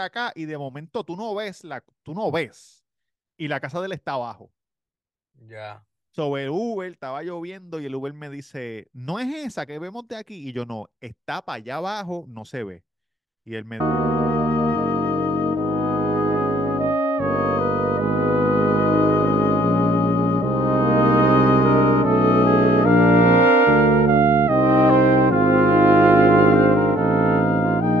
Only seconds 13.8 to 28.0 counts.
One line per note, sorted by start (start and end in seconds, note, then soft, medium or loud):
13.80 14.76 D#2 medium
13.80 15.52 A#3 medium
13.80 13.95 D#4 medium
13.80 15.11 F#4 medium
13.80 15.55 D#5 medium
13.93 14.35 B3 medium
14.33 14.73 A#3 medium
14.73 15.56 F#1 medium
14.73 16.39 D#4 medium
15.56 16.89 G#1 medium
15.56 16.89 B3 medium
15.56 16.75 G#4 medium
15.56 16.89 D#5 medium
16.37 17.72 C#4 medium
16.79 17.21 D#5 medium
17.18 18.01 G1 medium
17.18 18.01 A#3 medium
17.18 17.61 C#5 medium
17.18 17.95 D#5 medium
17.59 20.02 B4 medium
17.99 19.64 G#1 medium
17.99 20.42 G#3 medium
17.99 18.76 B3 medium
17.99 20.39 D#5 medium
18.80 19.20 D#4 medium
19.21 20.44 C#4 medium
19.62 20.42 A#1 medium
20.42 22.01 C2 medium
20.42 22.07 G#3 medium
20.42 20.84 C4 medium
20.42 21.61 D#4 loud
20.42 22.02 D#5 medium
20.83 21.25 A#3 medium
21.23 21.63 C4 medium
21.64 22.06 D4 medium
21.64 22.06 A#4 medium
22.04 22.87 B1 medium
22.04 22.88 A3 medium
22.04 22.84 C#4 medium
22.04 22.44 A4 medium
22.04 22.87 D#5 medium
22.45 22.85 G#4 loud
22.85 23.39 A#1 medium
22.85 23.24 D4 medium
22.85 24.22 D4 medium
22.85 24.06 A#4 loud
22.85 24.21 F5 medium
23.25 23.66 C4 medium
23.67 24.46 D2 medium
23.67 24.20 D4 medium
24.08 24.50 F5 loud
24.49 25.33 C2 medium
24.49 25.28 C4 medium
24.49 25.33 D#4 medium
24.49 24.92 D#5 loud
24.49 25.32 G5 medium
24.90 25.31 C5 loud
25.31 26.96 G#1 loud
25.31 25.74 C4 medium
25.31 26.99 C4 medium
25.31 26.56 F4 loud
25.31 26.96 F5 medium
25.72 26.15 D#4 medium
26.14 26.98 D4 medium
26.55 26.76 C5 medium
26.76 26.97 A#4 medium
26.96 27.82 A1 medium
26.96 27.80 C4 medium
26.96 27.80 D#4 medium
26.96 27.43 A4 loud
26.96 27.82 F5 medium
27.60 27.82 F4 medium
27.81 28.00 A#1 medium
27.81 28.00 A#3 medium
27.81 28.00 D#4 medium
27.81 28.00 G5 medium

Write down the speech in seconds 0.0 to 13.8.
acá y de momento tú no ves la, tú no ves y la casa de él está abajo. Ya. Sobre el Uber estaba lloviendo y el Uber me dice, no es esa que vemos de aquí y yo no, está para allá abajo, no se ve. Y él me